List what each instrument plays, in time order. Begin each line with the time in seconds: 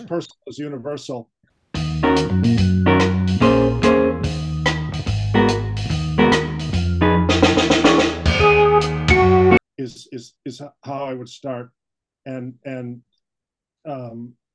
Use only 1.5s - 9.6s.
1.74 tonewheel organ D#2, kick, open hi-hat
2.03 hollow-body jazz guitar D#3 C#4 F#4 A#4
2.16 closed hi-hat
2.30 tonewheel organ F#2
2.43 tonewheel organ A#2, open hi-hat
2.58 tonewheel organ F#2, kick, open hi-hat
2.86 hollow-body jazz guitar D#3 C#4 F#4 A#4
3.00 cross-stick, closed hi-hat
3.27 open hi-hat
3.40 tonewheel organ A#1, hollow-body jazz guitar A#3 C#4 G#4 C5, kick, open hi-hat
3.82 tonewheel organ E2, hollow-body jazz guitar A#3 C#4 G#4 C5, closed hi-hat
4.23 tonewheel organ D#2, kick, open hi-hat
4.66 cross-stick, closed hi-hat
4.92 tonewheel organ D#2, open hi-hat
5.06 tonewheel organ G#1, kick, open hi-hat
5.34 hollow-body jazz guitar G#3 B3 F#4 A#4
5.48 closed hi-hat
5.77 open hi-hat
5.90 tonewheel organ D#2, kick, open hi-hat
6.18 hollow-body jazz guitar G#3 B3 F#4 A#4
6.30 tonewheel organ D#2, cross-stick, closed hi-hat
6.59 open hi-hat
6.73 tonewheel organ F2, kick, open hi-hat
7.01 hollow-body jazz guitar F3 D#4 G#4 B4
7.29 snare
7.42 snare
7.55 tonewheel organ E2, snare
7.70 snare
7.84 hollow-body jazz guitar E3 D4 G#4 C#5, snare
7.98 snare
8.25 kick, crash
8.39 tonewheel organ D#2 G#4, kick
8.81 closed hi-hat
9.08 tonewheel organ F#4, kick, ride
9.21 tonewheel organ F#2
9.50 hollow-body jazz guitar D#3 A#3 C#4 F#4, tonewheel organ F#4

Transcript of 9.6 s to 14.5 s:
is is is how I would start. And and um,